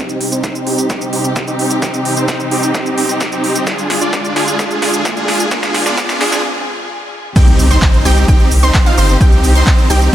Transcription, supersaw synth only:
0.00 0.29 C4 medium
0.00 0.29 D#4 medium
0.00 0.29 G4 medium
0.32 0.64 C4 medium
0.32 0.64 D#4 medium
0.32 0.64 C5 medium
0.67 0.87 C4 loud
0.67 0.87 D#4 medium
0.67 0.87 G4 loud
0.90 1.10 C4 medium
0.90 1.10 D#4 medium
0.90 1.10 G4 loud
1.13 1.40 C4 medium
1.13 1.40 D#4 medium
1.13 1.40 G4 medium
1.48 1.79 C4 medium
1.48 1.79 D#4 medium
1.48 1.79 G4 medium
1.82 2.14 C4 medium
1.82 2.14 D#4 medium
1.82 2.14 G4 medium
2.17 2.49 C4 medium
2.17 2.49 D#4 medium
2.17 2.49 C5 loud
2.51 2.72 C4 medium
2.51 2.72 D#4 medium
2.51 2.72 G4 loud
2.75 2.95 C4 medium
2.75 2.95 G4 loud
2.98 3.25 C4 medium
2.98 3.25 D#4 medium
2.98 3.25 G4 medium
3.32 3.64 C4 medium
3.32 3.64 D#4 medium
3.32 3.64 G4 medium
3.67 3.99 D4 medium
3.67 3.99 F4 medium
3.67 3.99 G#4 medium
4.01 4.33 D4 medium
4.01 4.33 F4 medium
4.01 4.33 D5 loud
4.36 4.56 D4 loud
4.36 4.56 F4 medium
4.36 4.56 G#4 loud
4.59 4.79 D4 medium
4.59 4.79 F4 medium
4.59 4.79 G#4 loud
4.82 5.09 D4 medium
4.82 5.09 F4 medium
4.82 5.09 G#4 medium
5.17 5.49 D4 medium
5.17 5.49 F4 medium
5.17 5.49 G#4 medium
5.51 5.83 D4 medium
5.51 5.83 F4 medium
5.51 5.83 G#4 medium
5.86 6.18 D4 medium
5.86 6.18 F4 medium
5.86 6.18 D5 loud
6.21 6.41 D4 loud
6.21 6.41 F4 loud
6.21 6.41 G#4 loud
7.36 7.68 C4 medium
7.36 7.68 D#4 medium
7.36 7.68 G4 medium
7.70 8.02 C4 medium
7.70 8.02 D#4 medium
7.70 8.02 C5 loud
8.05 8.25 C4 loud
8.05 8.26 D#4 medium
8.05 8.26 G4 loud
8.28 8.49 C4 medium
8.28 8.49 D#4 medium
8.28 8.49 G4 loud
8.63 8.83 C4 loud
8.63 8.83 D#4 medium
8.63 8.83 C5 loud
8.86 8.95 C4 loud
8.86 8.95 D#4 loud
8.86 8.95 F4 loud
8.98 9.15 C4 medium
8.98 9.15 D#4 medium
8.98 9.15 C5 loud
9.21 9.53 C4 medium
9.21 9.53 D#4 medium
9.21 9.53 G4 medium
9.56 9.87 C4 medium
9.56 9.87 D#4 medium
9.56 9.87 C5 loud
9.90 10.10 C4 loud
9.90 10.10 D#4 medium
9.90 10.10 G4 loud

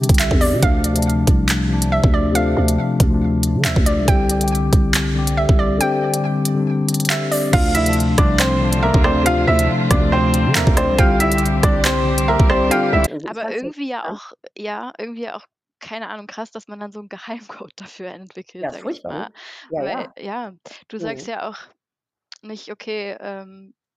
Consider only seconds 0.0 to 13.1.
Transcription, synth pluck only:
0.19 0.40 E5 medium
0.41 0.61 D5 medium
0.63 1.03 F5 medium
1.92 2.13 E5 medium
2.14 2.34 D5 medium
2.35 2.76 F5 medium
3.65 3.85 E5 medium
3.86 4.07 D5 medium
4.08 4.48 G5 loud
5.37 5.58 E5 medium
5.59 5.79 D5 medium
5.81 6.21 G5 loud
7.10 7.31 E5 medium
7.31 7.52 D5 medium
7.53 7.94 F5 medium
8.83 9.03 E5 medium
9.04 9.25 D5 medium
9.26 9.67 F5 medium
10.55 10.76 E5 medium
10.77 10.97 D5 medium
10.98 11.39 G5 loud
12.28 12.49 E5 medium
12.50 12.70 D5 medium
12.71 13.07 G5 medium

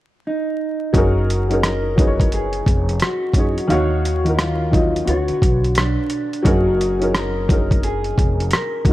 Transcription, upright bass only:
0.94 2.62 F#1 loud
2.67 2.98 F1 medium
3.34 3.54 F#1 medium
3.70 5.04 D#2 medium
5.07 5.28 D2 medium
5.29 muted upright bass stroke soft
5.42 5.94 B1 medium
6.45 8.14 F#1 loud
8.18 8.50 F1 medium
8.85 8.92 F#1 medium

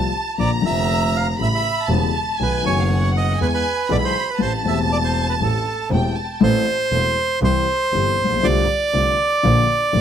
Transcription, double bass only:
0.38 0.60 A#1 medium
0.64 1.36 F1 medium
1.40 1.61 A1 medium
1.89 2.10 E1 medium
2.40 2.61 B1 medium
2.65 3.37 F#1 medium
3.40 3.61 E2 medium
3.90 4.11 B1 medium
4.40 4.61 A1 medium
4.65 5.37 E1 medium
5.40 5.62 A1 medium
5.91 6.12 E1 medium
6.41 6.63 A1 medium
6.92 7.13 E1 medium
7.42 7.63 C2 loud
7.92 8.14 G1 medium
8.18 8.42 A#1 medium
8.43 8.64 C2 loud
8.94 9.14 C2 medium
9.44 9.65 A#1 medium
9.94 10.00 F1 medium

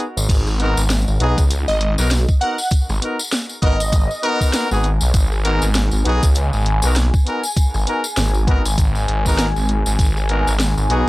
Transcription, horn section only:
0.59 0.82 B3 medium
0.59 0.82 D#4 medium
0.59 0.82 F#4 medium
0.59 0.82 A#4 medium
1.20 1.42 B3 medium
1.20 1.42 D#4 medium
1.20 1.42 F#4 medium
1.20 1.42 G#4 loud
1.99 2.09 B3 medium
1.99 2.09 D#4 medium
1.99 2.09 F#4 medium
1.99 2.09 A#4 loud
2.41 2.56 B3 medium
2.41 2.56 D#4 medium
2.41 2.56 F#4 medium
2.41 2.56 A#4 medium
3.02 3.17 B3 medium
3.02 3.17 D#4 medium
3.02 3.17 F#4 medium
3.02 3.17 A#4 medium
3.62 3.78 B3 loud
3.62 3.78 D#4 loud
3.62 3.78 F#4 loud
3.62 3.78 A#4 loud
4.23 4.67 B3 loud
4.23 4.67 D#4 medium
4.23 4.67 F#4 medium
4.23 4.67 A#4 loud
4.71 4.90 B3 medium
4.71 4.90 D#4 medium
4.71 4.90 F#4 medium
4.71 4.90 G#4 medium
5.45 5.67 B3 medium
5.45 5.67 D#4 medium
5.45 5.67 F#4 medium
5.45 5.67 A#4 loud
6.05 6.27 B3 loud
6.05 6.27 D#4 medium
6.05 6.27 F#4 medium
6.05 6.27 G#4 loud
6.84 6.94 B3 medium
6.84 6.94 D#4 medium
6.84 6.94 F#4 medium
6.84 6.94 A#4 loud
7.26 7.41 B3 medium
7.26 7.41 D#4 medium
7.26 7.41 F#4 medium
7.26 7.41 A#4 medium
7.87 8.02 B3 medium
7.87 8.02 D#4 medium
7.87 8.02 F#4 medium
7.87 8.02 A#4 medium
8.48 8.63 B3 loud
8.48 8.63 D#4 medium
8.48 8.63 F#4 medium
8.48 8.63 A#4 loud
9.26 9.45 B3 loud
9.26 9.45 D#4 medium
9.26 9.45 F#4 medium
9.26 9.45 A#4 loud
10.29 10.51 B3 medium
10.29 10.51 D#4 medium
10.29 10.51 F#4 medium
10.29 10.51 A#4 medium
10.90 11.08 B3 loud
10.90 11.08 D#4 medium
10.90 11.08 F#4 medium
10.90 11.08 G#4 loud

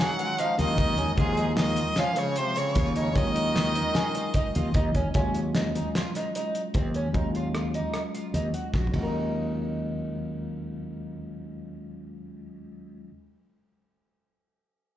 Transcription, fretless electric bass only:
0.59 0.74 D#2 medium
0.78 0.94 D#2 medium
0.99 1.06 D#2 medium
1.18 1.80 D#2 medium
2.76 3.07 D#2 medium
3.16 3.78 D#2 medium
4.56 4.71 D#2 medium
4.75 4.90 D#2 medium
4.95 5.03 D#2 medium
5.15 5.78 D#2 medium
6.75 7.06 D#2 medium
7.15 7.78 D#2 medium
8.34 8.50 D#2 medium
8.74 8.90 A#1 medium
8.94 13.09 D#2 medium

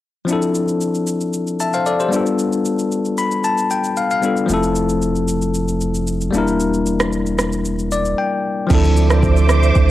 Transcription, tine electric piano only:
0.25 2.07 F3 medium
0.25 2.08 C4 medium
0.25 2.09 D4 medium
0.31 2.10 E4 medium
0.31 1.59 A4 medium
1.60 1.73 E5 medium
1.60 1.73 A5 medium
1.74 1.86 C5 medium
1.74 1.86 F5 medium
1.86 2.00 A4 medium
1.86 1.99 D5 medium
2.00 2.25 G4 medium
2.00 2.25 C5 medium
2.09 4.17 G3 medium
2.09 4.18 B3 medium
2.09 4.19 D4 medium
2.14 4.20 F4 medium
2.14 4.21 A4 medium
3.18 3.42 B5 medium
3.44 3.69 A5 medium
3.71 3.95 G5 medium
3.97 4.10 F5 medium
4.11 4.47 F5 medium
4.22 4.49 G3 medium
4.22 4.49 B3 medium
4.22 4.50 D4 medium
4.22 4.50 F4 medium
4.22 4.50 A4 medium
4.46 6.28 F3 medium
4.46 6.29 A3 medium
4.46 6.30 C4 medium
4.52 6.31 E4 medium
4.52 6.32 A4 medium
6.30 8.38 G3 medium
6.30 8.39 A#3 medium
6.30 8.40 D4 medium
6.36 8.41 E4 medium
6.36 8.42 A#4 medium
7.92 8.16 D5 medium
8.18 8.67 G5 medium
8.67 9.90 F3 medium
8.67 9.90 C4 medium
8.67 9.90 D4 medium
8.73 9.90 E4 medium
8.73 9.90 A4 medium

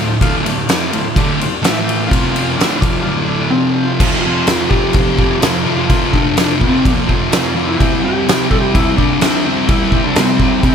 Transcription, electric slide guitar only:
3.50 3.88 C4 medium
3.86 4.21 F4 loud
4.22 4.71 F4 loud
4.70 5.41 G4 loud
5.41 5.76 F4 loud
5.78 6.14 F4 loud
6.12 6.59 D4 medium
6.60 7.04 C4 medium
7.32 7.67 F4 loud
7.67 8.04 E4 loud
8.04 8.50 G4 loud
8.51 8.60 A4 loud
8.60 8.73 G4 loud
8.75 8.97 E4 loud
8.97 9.46 D4 loud
9.45 9.69 C4 medium
9.68 10.01 E4 loud
10.04 10.16 D4 medium
10.16 10.74 C4 loud

